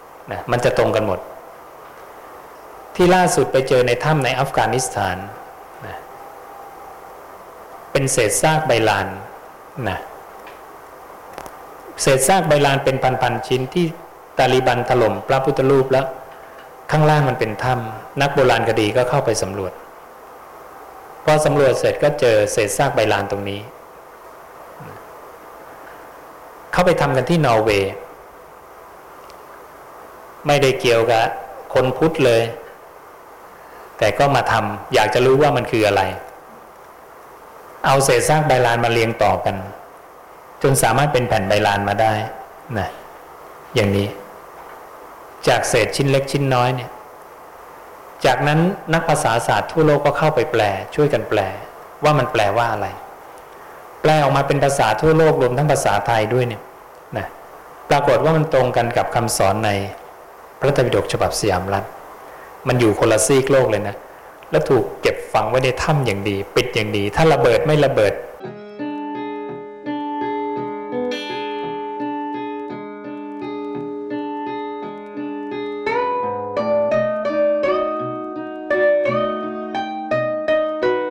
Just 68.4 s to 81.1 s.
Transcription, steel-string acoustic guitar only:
\new Staff \with { instrumentName = "Steel-string acoustic guitar" } { \time 12/8 \key e \mixolydian \tempo 4. = 57 << { gis8 d'8 gis'4 d'8 gis'8 gis8 b16 d'16 gis'4 d'8 gis'8 | gis8 d'8 gis'4 d'8 gis'8 gis8 d'8 gis'2 | a8 dis'8 fis'4 dis'8 fis'8 a8 dis'4. dis'8 fis'8 | } \\ { e,4 r8 e,4 r8 e,4 r8 e,4 r8 | e,4 r8 e,4 r8 e,4 r8 fis,8 gis,8 a,8 | b,4 r8 b,4 r8 b,4 r8 b,4 r8 | } >> }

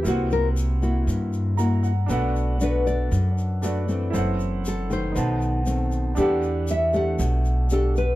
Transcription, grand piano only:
\new Staff \with { instrumentName = "Grand piano" } { \time 4/4 \key e \minor \tempo 4 = 118 << { r2. bes''8 fis''8 | r1 | r1 | r1 | } \\ { <e' bes' c'' fis''>1 | <d' a' b' fis''>2. <d' a' b' d''>4 | <e' a' c'' fis''>2 <dis' b' c'' a''>2 | <d' g' a' fis''>1 | } >> }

